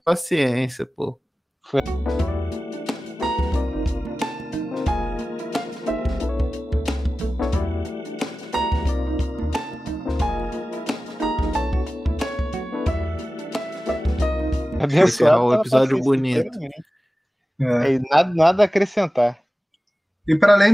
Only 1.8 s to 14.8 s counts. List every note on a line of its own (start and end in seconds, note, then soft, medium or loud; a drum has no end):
1.80 2.18 A3 medium
1.80 2.06 B3 medium
1.80 2.19 B3 medium
1.80 2.06 D4 medium
1.80 2.07 E4 medium
1.80 2.08 A4 medium
1.80 2.22 C#5 medium
1.86 2.17 C#2 medium
1.86 1.99 F#4 medium
1.86 closed hi-hat medium
1.86 high conga medium
1.86 low conga medium
2.06 2.17 B3 medium
2.06 2.14 D4 medium
2.06 2.18 D4 medium
2.06 2.18 E4 medium
2.06 2.18 A4 medium
2.06 2.19 B4 loud
2.06 snare soft
2.19 2.49 E2 loud
2.19 3.52 E3 medium
2.19 3.52 G3 medium
2.19 3.05 A3 medium
2.19 3.52 A3 medium
2.19 3.05 E4 medium
2.19 2.32 E4 medium
2.19 3.05 F#4 medium
2.19 3.06 G4 medium
2.19 2.28 C#5 medium
2.19 3.52 F#5 medium
2.19 kick loud
2.19 closed hi-hat medium
2.19 muted conga soft
2.19 low conga medium
2.28 3.09 D5 loud
2.52 muted clean electric guitar stroke soft
2.52 closed hi-hat medium
2.52 high conga medium
2.72 2.82 D4 medium
2.72 closed hi-hat medium
2.86 finger snap loud
2.86 muted clean electric guitar stroke soft
2.86 snare loud
2.86 closed hi-hat medium
3.05 closed hi-hat medium
3.05 muted conga soft
3.19 3.29 D2 soft
3.19 3.53 A3 medium
3.19 3.32 B3 medium
3.19 3.53 E4 medium
3.19 3.53 F#4 medium
3.19 3.54 G4 medium
3.19 3.54 B4 medium
3.19 4.24 A#5 loud
3.19 snare soft
3.19 open hi-hat medium
3.39 3.52 D2 loud
3.39 3.49 B3 medium
3.39 kick medium
3.39 snare soft
3.39 low conga medium
3.52 3.70 C2 loud
3.52 4.85 C3 medium
3.52 6.18 D#3 medium
3.52 4.85 A#3 medium
3.52 4.50 C4 medium
3.52 4.50 D#4 medium
3.52 4.85 F4 medium
3.52 4.51 F4 medium
3.52 4.51 A#4 medium
3.52 4.51 D5 medium
3.52 kick medium
3.52 closed hi-hat medium
3.52 muted conga soft
3.73 4.03 G1 medium
3.73 3.81 D#4 medium
3.86 muted clean electric guitar stroke soft
3.86 kick medium
3.86 closed hi-hat medium
4.05 4.15 D4 medium
4.05 high conga medium
4.19 4.89 A5 loud
4.19 finger snap loud
4.19 snare loud
4.19 closed hi-hat medium
4.19 muted conga soft
4.40 muted conga soft
4.40 high conga medium
4.52 4.65 D#4 medium
4.52 closed hi-hat medium
4.52 high conga medium
4.52 low conga medium
4.71 4.84 C4 medium
4.71 4.84 D#4 medium
4.71 4.84 F4 medium
4.71 4.84 A#4 medium
4.71 4.85 C5 medium
4.76 snare soft
4.86 5.16 F1 loud
4.86 6.19 F3 medium
4.86 6.19 G#3 medium
4.86 5.72 A#3 medium
4.86 5.72 F4 medium
4.86 6.19 F4 medium
4.86 4.99 F4 medium
4.86 5.72 G#4 medium
4.86 6.19 A#4 medium
4.86 5.72 A#4 medium
4.86 5.73 D#5 medium
4.86 5.56 G#5 loud
4.86 kick loud
4.86 closed hi-hat medium
4.86 low conga medium
5.19 muted clean electric guitar stroke soft
5.19 closed hi-hat medium
5.19 high conga medium
5.39 5.48 E4 medium
5.39 closed hi-hat soft
5.52 5.62 F5 medium
5.52 finger snap loud
5.52 muted clean electric guitar stroke soft
5.52 snare loud
5.52 closed hi-hat medium
5.52 muted conga soft
5.72 snare soft
5.72 closed hi-hat medium
5.72 muted conga soft
5.86 5.96 G1 soft
5.86 6.19 A#3 medium
5.86 5.98 D#4 medium
5.86 6.20 F4 medium
5.86 6.20 G4 medium
5.86 6.21 G#4 medium
5.86 6.21 C5 medium
5.86 7.16 E5 medium
5.86 closed hi-hat medium
6.05 6.18 G1 medium
6.05 6.14 C4 medium
6.05 kick medium
6.05 snare soft
6.05 low conga medium
6.20 6.50 B1 loud
6.20 7.17 B3 medium
6.20 7.52 B3 medium
6.20 7.17 D4 medium
6.20 7.17 E4 medium
6.20 7.18 A4 medium
6.20 6.29 B4 medium
6.20 closed hi-hat medium
6.29 7.21 C#5 medium
6.39 6.48 B3 medium
6.39 kick loud
6.39 muted conga soft
6.53 muted clean electric guitar stroke soft
6.53 closed hi-hat medium
6.72 6.85 D2 loud
6.72 6.82 A3 medium
6.72 kick medium
6.72 high conga medium
6.86 7.05 C#2 medium
6.86 finger snap loud
6.86 muted clean electric guitar stroke soft
6.86 snare loud
6.86 closed hi-hat medium
6.86 muted conga soft
7.05 kick loud
7.05 muted conga soft
7.05 high conga medium
7.19 7.32 A3 medium
7.19 closed hi-hat medium
7.19 high conga medium
7.19 low conga medium
7.23 7.38 B1 loud
7.39 7.53 B1 medium
7.39 7.51 B3 medium
7.39 7.48 B3 medium
7.39 7.51 D4 medium
7.39 7.52 E4 medium
7.39 7.52 A4 medium
7.39 7.52 C#5 loud
7.39 snare soft
7.52 7.83 E2 loud
7.52 8.85 E3 medium
7.52 8.85 G3 medium
7.52 8.85 A3 medium
7.52 8.38 A3 medium
7.52 7.65 E4 medium
7.52 8.39 E4 medium
7.52 8.39 F#4 medium
7.52 8.39 G4 medium
7.52 8.39 D5 loud
7.52 8.85 F#5 medium
7.52 kick loud
7.52 closed hi-hat medium
7.52 muted conga soft
7.52 low conga medium
7.85 muted clean electric guitar stroke soft
7.85 closed hi-hat medium
7.85 high conga medium
8.05 8.14 D4 medium
8.05 closed hi-hat soft
8.19 finger snap medium
8.19 muted clean electric guitar stroke soft
8.19 snare loud
8.19 closed hi-hat medium
8.19 muted conga soft
8.39 snare soft
8.39 closed hi-hat medium
8.53 8.63 D2 soft
8.53 8.87 A3 medium
8.53 8.65 B3 medium
8.53 8.87 E4 medium
8.53 8.87 F#4 medium
8.53 8.87 G4 medium
8.53 8.88 D5 medium
8.53 9.50 A#5 loud
8.53 snare soft
8.53 closed hi-hat medium
8.72 8.88 D2 medium
8.72 8.81 B3 medium
8.72 kick medium
8.72 snare soft
8.72 low conga medium
8.85 9.16 C2 loud
8.85 10.19 C3 medium
8.85 10.19 A#3 medium
8.85 9.84 C4 medium
8.85 11.51 D#4 medium
8.85 9.84 D#4 medium
8.85 10.19 F4 medium
8.85 9.84 F4 medium
8.85 9.85 A#4 medium
8.85 9.85 D5 medium
8.85 kick medium
8.85 closed hi-hat medium
8.85 muted conga soft
9.07 9.15 D#4 medium
9.19 muted clean electric guitar stroke soft
9.19 kick medium
9.19 closed hi-hat medium
9.39 9.53 D#2 medium
9.39 9.48 D4 medium
9.39 high conga medium
9.53 10.22 A5 loud
9.53 finger snap loud
9.53 snare loud
9.53 closed hi-hat medium
9.73 muted conga soft
9.73 high conga medium
9.86 9.96 D2 soft
9.86 9.99 D#4 medium
9.86 closed hi-hat medium
9.86 high conga medium
9.86 low conga medium
10.06 10.20 D2 medium
10.06 10.17 C4 medium
10.06 10.18 D#4 medium
10.06 10.18 F4 medium
10.06 10.18 A#4 medium
10.06 10.19 C5 medium
10.06 snare soft
10.19 10.49 F1 loud
10.19 11.53 F3 medium
10.19 11.52 G#3 medium
10.19 11.05 A#3 medium
10.19 10.32 F4 medium
10.19 11.05 F4 medium
10.19 11.53 F4 medium
10.19 11.06 G#4 medium
10.19 11.53 A#4 medium
10.19 11.06 A#4 medium
10.19 10.29 D5 medium
10.19 11.24 G#5 loud
10.19 kick loud
10.19 closed hi-hat loud
10.19 muted conga soft
10.19 low conga medium
10.29 11.10 D#5 medium
10.40 muted conga soft
10.52 muted clean electric guitar stroke soft
10.52 closed hi-hat medium
10.52 high conga medium
10.72 10.81 E4 medium
10.72 closed hi-hat medium
10.86 finger snap loud
10.86 muted clean electric guitar stroke soft
10.86 snare loud
10.86 closed hi-hat medium
10.86 muted conga soft
11.05 snare soft
11.05 closed hi-hat medium
11.05 muted conga soft
11.20 11.30 G1 soft
11.20 11.53 A#3 medium
11.20 11.31 D#4 medium
11.20 11.53 F4 medium
11.20 11.54 G4 medium
11.20 11.54 G#4 medium
11.20 11.55 D#5 medium
11.20 11.55 A#5 loud
11.20 closed hi-hat medium
11.39 11.52 G1 medium
11.39 11.48 D#4 medium
11.39 kick medium
11.39 snare soft
11.39 low conga medium
11.53 11.83 B1 loud
11.53 12.86 A3 medium
11.53 12.50 B3 medium
11.53 12.86 B3 medium
11.53 12.50 D4 medium
11.53 12.51 E4 medium
11.53 12.51 A4 medium
11.53 12.51 C#5 medium
11.53 12.23 A5 loud
11.53 closed hi-hat medium
11.53 muted conga soft
11.73 11.81 F#4 medium
11.73 kick loud
11.87 muted clean electric guitar stroke soft
11.87 closed hi-hat medium
12.05 12.19 D2 loud
12.05 12.14 E4 medium
12.05 kick loud
12.05 high conga medium
12.19 12.89 C#5 loud
12.19 finger snap loud
12.19 muted clean electric guitar stroke soft
12.19 snare loud
12.19 closed hi-hat medium
12.39 kick loud
12.39 high conga medium
12.53 12.65 F#4 medium
12.53 closed hi-hat medium
12.53 high conga medium
12.53 low conga medium
12.72 12.84 B3 medium
12.72 12.84 D4 medium
12.72 12.82 D4 medium
12.72 12.85 E4 medium
12.72 12.85 A4 medium
12.72 12.85 B4 medium
12.86 13.16 E2 loud
12.86 14.19 E3 medium
12.86 14.19 G3 medium
12.86 13.72 A3 medium
12.86 12.98 E4 medium
12.86 13.72 E4 medium
12.86 13.73 F#4 medium
12.86 13.73 G4 medium
12.86 14.19 A4 medium
12.86 13.73 D5 medium
12.86 13.54 E5 loud
12.86 14.19 F#5 medium
12.86 kick loud
12.86 closed hi-hat medium
12.86 muted conga soft
12.86 low conga medium
13.19 muted clean electric guitar stroke soft
13.19 closed hi-hat medium
13.19 high conga medium
13.39 13.47 D4 medium
13.39 closed hi-hat medium
13.52 13.87 E5 loud
13.52 finger snap loud
13.52 muted clean electric guitar stroke soft
13.52 snare loud
13.52 closed hi-hat medium
13.52 muted conga soft
13.72 snare soft
13.72 closed hi-hat medium
13.86 13.96 D2 soft
13.86 14.20 A3 medium
13.86 13.99 B3 medium
13.86 14.20 E4 medium
13.86 14.20 F#4 medium
13.86 14.21 G4 medium
13.86 14.21 D5 medium
13.86 13.96 E5 loud
13.86 snare soft
13.86 closed hi-hat medium
14.05 14.18 D2 loud
14.05 14.15 B3 medium
14.05 kick loud
14.05 snare soft
14.05 low conga medium
14.19 14.49 C2 loud
14.19 14.80 C3 medium
14.19 14.80 D#3 medium
14.19 14.80 A#3 medium
14.19 14.80 C4 medium
14.19 14.80 D#4 medium
14.19 14.80 F4 medium
14.19 14.80 A#4 medium
14.19 14.80 D#5 loud
14.19 14.80 D#5 medium
14.19 kick medium
14.19 closed hi-hat medium
14.40 14.48 D#4 medium
14.40 muted conga soft
14.52 muted clean electric guitar stroke soft
14.52 kick loud
14.52 closed hi-hat medium
14.72 14.80 D#2 loud
14.72 14.80 D4 medium
14.72 high conga medium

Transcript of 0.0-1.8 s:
paciência, pô. Foi